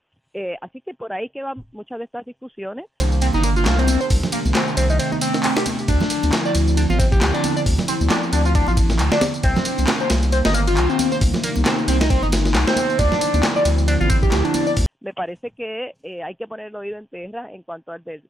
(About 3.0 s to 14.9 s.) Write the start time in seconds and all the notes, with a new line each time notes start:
Already playing: C3 D#3 A#3 D4
3.00 C2, ride
3.12 tambourine
3.21 C4, ride, tambourine
3.33 G1 D#4, tambourine, high conga
3.43 A#3, ride, tambourine
3.56 F4, tambourine
3.66 C2, snare, clap, ride, tambourine
3.78 C4, ride, tambourine
3.87 A3 C4, ride, tambourine, high conga
4.01 C5, tambourine
4.10 C2, kick, open hi-hat, tambourine
4.23 snare, tambourine, low conga
4.32 A#3, ride, tambourine
4.45 C2, tambourine, high conga
4.55 C4, snare, clap, ride, tambourine
4.68 tambourine
4.77 C2 C4, ride, tambourine
4.90 D#4, tambourine
4.99 C4, ride, tambourine
5.12 D#4, tambourine, high conga
5.21 C4, ride, tambourine
5.34 C4, snare, tambourine
5.44 C4, clap, ride, tambourine
5.56 G4, snare, tambourine
5.66 ride, tambourine, high conga
5.79 tambourine
5.88 D2 D3 F3 C4 D4 E4, kick, ride, tambourine
6.00 snare, tambourine, low conga
6.10 ride, tambourine
6.23 D2, ride, tambourine, high conga
6.32 snare, clap, ride, tambourine
6.45 D5, tambourine
6.55 D2, ride, tambourine
6.68 tambourine
6.77 D4, ride, tambourine
6.90 A1 F4, tambourine, high conga
6.99 C4, kick, ride, tambourine
7.12 G4, kick, tambourine
7.21 D2, snare, clap, ride, tambourine
7.34 D4, ride, tambourine
7.44 D4, ride, tambourine, high conga
7.56 D5, tambourine
7.66 D2, kick, open hi-hat, tambourine
7.78 snare, tambourine, low conga
7.88 C4, ride, tambourine
8.01 D2, tambourine, high conga
8.10 D4, snare, clap, ride, tambourine
8.23 tambourine
8.33 D2 D4, ride, tambourine
8.45 F4, tambourine
8.55 D4, kick, ride, tambourine
8.67 A1 F4, tambourine, high conga
8.77 kick, ride, tambourine
8.90 snare, tambourine
8.99 D2, clap, ride, tambourine
9.12 D4, snare, tambourine
9.21 C3 D#3 A#3 D4, snare, ride, tambourine, high conga
9.34 tambourine
9.43 C2 C4, kick, ride, tambourine
9.56 snare, tambourine, low conga
9.65 ride, tambourine
9.78 C2, ride, tambourine, high conga
9.87 snare, clap, ride, tambourine
10.00 C5, tambourine
10.10 C2, snare, ride, tambourine
10.22 ride, tambourine
10.32 C4, ride, tambourine
10.45 G1 D#4, snare, ride, tambourine, high conga
10.54 A#3, ride, tambourine
10.67 F4, ride, tambourine
10.77 C2, clap, ride, tambourine
10.89 C4, tambourine
10.99 C4 D#4, ride, tambourine, high conga
11.12 C5, tambourine
11.21 C2, kick, open hi-hat, tambourine
11.34 snare, tambourine, low conga
11.44 A#3, ride, tambourine
11.56 C2, tambourine, high conga
11.66 C4, snare, clap, ride, tambourine
11.79 tambourine
11.88 C2 C4, ride, tambourine
12.01 D#4, snare, ride, tambourine
12.10 C4, kick, ride, tambourine
12.23 G1 D#4, tambourine, high conga
12.32 snare, ride, tambourine
12.45 snare, tambourine
12.54 C2, snare, clap, ride, tambourine
12.67 C4, snare, tambourine
12.76 ride, tambourine, high conga
12.90 tambourine
12.99 D2 D3 F3 C4 D4 E4, kick, ride, tambourine
13.12 snare, tambourine, low conga
13.21 ride, tambourine
13.34 D2, ride, tambourine, high conga
13.43 snare, clap, ride, tambourine
13.56 D5, tambourine
13.65 D2, ride, tambourine
13.78 tambourine
13.88 D4, ride, tambourine
14.00 A1 F4, tambourine, high conga
14.10 C4, kick, ride, tambourine
14.22 G4, kick, tambourine
14.32 D2, snare, clap, ride, tambourine
14.45 D4, ride, tambourine
14.54 D4, ride, tambourine, high conga
14.67 D5, tambourine
14.76 D2, kick, open hi-hat, tambourine